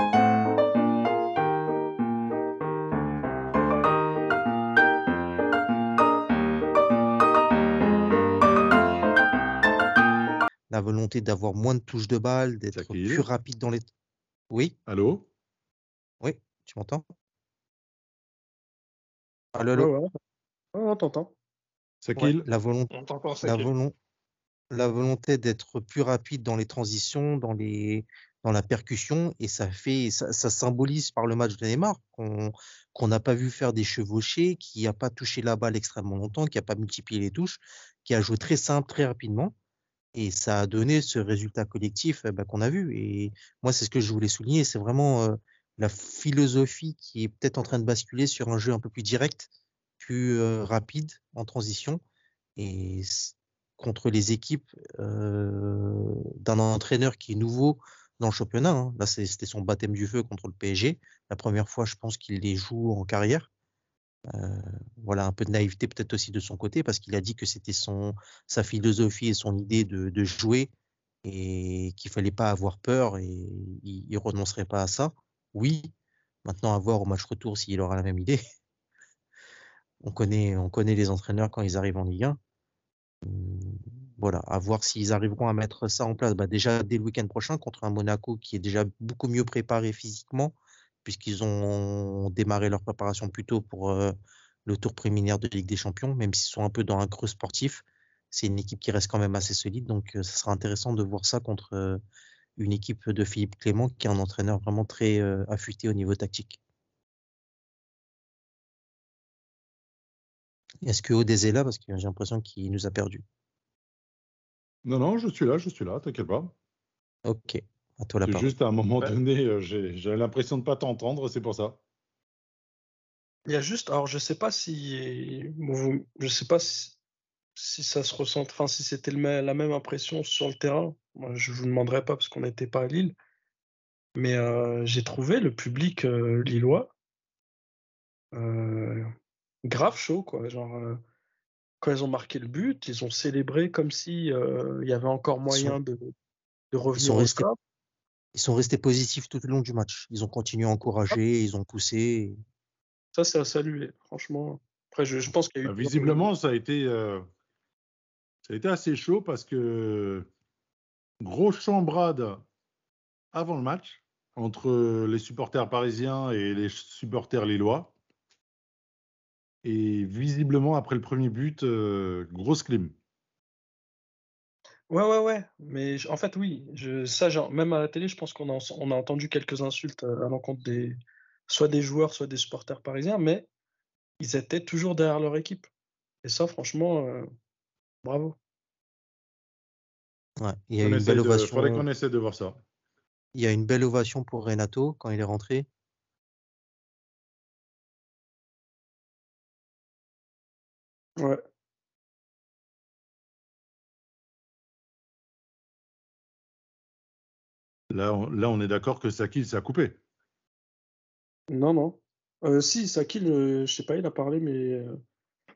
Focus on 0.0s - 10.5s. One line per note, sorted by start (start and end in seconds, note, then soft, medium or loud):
0.00 0.14 G#5 medium
0.13 0.40 A2 medium
0.13 0.32 C4 soft
0.13 0.50 F#5 medium
0.45 0.62 C4 soft
0.45 0.62 D#4 soft
0.45 0.63 A4 soft
0.58 1.03 D5 medium
0.75 1.02 A#2 medium
0.75 0.93 D4 soft
1.05 1.23 A#3 soft
1.05 1.23 F4 soft
1.05 1.24 G#4 soft
1.05 1.35 F5 medium
1.36 1.64 D#3 medium
1.36 1.56 G4 soft
1.36 3.50 G5 medium
1.67 1.85 A#3 soft
1.67 1.85 D#4 soft
1.67 1.86 G4 soft
1.99 2.26 A#2 medium
2.30 2.47 A#3 soft
2.30 2.48 D#4 soft
2.30 2.48 G4 soft
2.61 2.88 D#3 medium
2.61 2.80 G4 soft
2.92 3.15 D2 medium
2.92 3.16 D3 medium
3.23 3.47 C2 soft
3.23 3.47 C3 medium
3.54 3.78 D2 medium
3.54 3.78 D3 medium
3.54 3.69 C5 soft
3.54 3.70 C6 medium
3.70 3.85 D5 soft
3.70 3.86 D6 medium
3.84 4.11 D#3 medium
3.84 4.03 G4 soft
3.84 4.28 D#5 medium
3.84 4.28 A#5 medium
3.84 4.28 D#6 medium
4.16 4.33 A#3 soft
4.16 4.33 D#4 soft
4.16 4.33 G4 soft
4.30 4.74 F5 medium
4.30 4.68 F6 medium
4.45 4.72 A#2 medium
4.76 4.94 A#3 soft
4.76 4.94 D#4 soft
4.76 4.94 G4 soft
4.76 5.50 G5 medium
4.76 5.38 G6 medium
5.07 5.33 F2 medium
5.38 5.55 A#3 soft
5.38 5.55 D4 soft
5.38 5.56 G#4 soft
5.53 5.96 F5 medium
5.53 5.97 F6 medium
5.69 5.95 A#2 medium
5.98 6.16 A#3 medium
5.98 6.16 D4 soft
5.98 6.16 G#4 soft
5.98 6.72 D#5 medium
5.98 6.72 A#5 medium
5.98 6.71 D#6 loud
6.29 6.56 D#2 medium
6.29 6.48 G3 medium
6.61 6.78 A#3 medium
6.61 6.78 D#4 soft
6.61 6.78 G4 medium
6.75 7.19 D5 medium
6.75 7.12 D6 medium
6.90 7.16 A#2 medium
7.20 7.38 A#3 medium
7.20 7.38 D#4 medium
7.20 7.38 G4 medium
7.20 7.34 D#5 medium
7.20 7.33 D#6 loud
7.35 8.39 D#5 medium
7.35 8.39 A#5 medium
7.35 8.21 D#6 medium
7.50 7.75 D#2 medium
7.50 7.76 G3 medium
7.80 8.06 F2 medium
7.80 8.07 G#3 medium
8.10 8.36 G2 medium
8.10 8.37 A#3 medium
8.41 8.67 D#2 medium
8.41 8.68 G3 medium
8.41 8.57 D5 medium
8.41 8.58 D6 loud
8.56 8.73 D#5 medium
8.56 8.73 D#6 medium
8.71 8.98 F2 medium
8.71 8.90 A3 medium
8.71 9.15 F5 medium
8.71 9.15 C6 medium
8.71 9.09 F6 loud
9.03 9.20 A3 medium
9.03 9.20 D#4 medium
9.03 9.20 C5 medium
9.16 9.61 G5 medium
9.16 9.54 G6 medium
9.33 9.60 C2 medium
9.63 9.81 A3 soft
9.63 9.81 D#4 soft
9.63 9.82 C5 medium
9.63 9.79 A5 medium
9.63 9.80 A6 loud
9.79 9.95 F5 medium
9.79 9.95 F6 medium
9.96 10.22 A#2 medium
9.96 10.39 G5 medium
9.96 10.39 D#6 medium
9.96 10.33 G6 medium
10.27 10.44 A#3 soft
10.27 10.44 D#4 soft
10.27 10.44 A#4 soft
10.41 10.48 F5 medium
10.41 10.48 D6 medium
10.41 10.48 F6 medium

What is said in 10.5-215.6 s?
la volonté d'avoir moins de touches de balle, d'être plus rapide dans les. Oui, Allô? Oui, tu m'entends? Allô, allô? Ouais, ouais. Ouais, on t'entend. Sakil? Ouais, la volonté, On t'entend, ça. la, volon- la volonté d'être plus rapide dans les transitions, dans les, dans la percussion et ça fait ça, ça symbolise par le match de Neymar qu'on qu'on n'a pas vu faire des chevauchés, qui a pas touché la balle extrêmement longtemps, qui a pas multiplié les touches, qui a joué très simple très rapidement. Et ça a donné ce résultat collectif bah, qu'on a vu. Et moi c'est ce que je voulais souligner, c'est vraiment euh, la philosophie qui est peut-être en train de basculer sur un jeu un peu plus direct, plus euh, rapide en transition et contre les équipes euh, d'un entraîneur qui est nouveau dans le championnat. Hein. Là, c'était son baptême du feu contre le PSG. La première fois, je pense qu'il les joue en carrière. Euh, voilà, un peu de naïveté peut-être aussi de son côté parce qu'il a dit que c'était son sa philosophie et son idée de, de jouer et qu'il fallait pas avoir peur et il, il renoncerait pas à ça. Oui, maintenant à voir au match retour s'il aura la même idée. On connaît, on connaît les entraîneurs quand ils arrivent en Ligue 1 voilà, à voir s'ils arriveront à mettre ça en place. Bah, déjà dès le week-end prochain contre un Monaco qui est déjà beaucoup mieux préparé physiquement, puisqu'ils ont démarré leur préparation plus tôt pour euh, le tour préliminaire de Ligue des Champions, même s'ils sont un peu dans un creux sportif. C'est une équipe qui reste quand même assez solide, donc euh, ça sera intéressant de voir ça contre euh, une équipe de Philippe Clément qui est un entraîneur vraiment très affûté au niveau tactique. Est-ce que Odez est là Parce que j'ai l'impression qu'il nous a perdu. Non, non, je suis là, je suis là, t'inquiète pas. Ok, à toi la parole. juste à un moment donné, euh, j'ai l'impression de pas t'entendre, c'est pour ça. Il y a juste, alors je sais pas si, vous- je sais pas si, si ça se ressent, enfin si c'était la même impression sur le terrain. Moi, je vous demanderai pas parce qu'on n'était pas à Lille, mais euh, j'ai trouvé le public euh, lillois euh, grave chaud, quoi. Genre euh, quand ils ont marqué le but, ils ont célébré comme si euh, il y avait encore moyen de, de revenir sont au restés- score. Ils sont restés positifs tout le long du match. Ils ont continué à encourager, ils ont poussé. Ça, c'est à saluer, franchement. Après, je, je pense qu'il y a eu Bah, visiblement, ça a été, euh, ça a été assez chaud parce que grosse chambrade avant le match entre les supporters parisiens et les supporters lillois. Et visiblement, après le premier but, euh, grosse clim. Ouais, ouais, ouais. Mais je- en fait, oui. Je, ça, genre, même à la télé, je pense qu'on a, on a entendu quelques insultes euh, à l'encontre des, soit des joueurs, soit des supporters parisiens, mais ils étaient toujours derrière leur équipe. Et ça, franchement, euh, bravo. Ouais, il y a On une belle de- ovation. faudrait qu'on essaie de voir ça. Il y a une belle ovation pour Renato quand il est rentré. Ouais. Là, on, là, on est d'accord que Sakil s'est coupé. Non, non. Euh, si, Sakil, euh, je sais pas, il a parlé, mais euh,